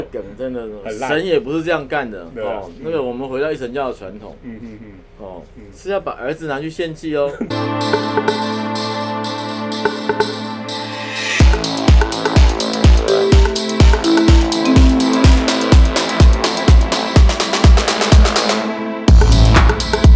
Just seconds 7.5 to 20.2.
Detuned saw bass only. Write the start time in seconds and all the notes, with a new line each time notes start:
11.40 A1
11.77 A1
12.25 A1
12.49 A1
12.73 A1
12.97 A1
13.93 A1
14.41 A1
14.65 A1
15.00 A1
15.24 A1
15.61 A1
16.09 A1
16.33 A1
16.57 A1
16.81 A1
17.77 A1
18.01 G1
18.36 A1
19.08 A1
19.45 A1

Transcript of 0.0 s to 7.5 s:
个梗真的很烂神也不是这样干的对啊哦。那个我们回到一神教的传统嗯嗯嗯，哦，是要把儿子拿去献祭哦。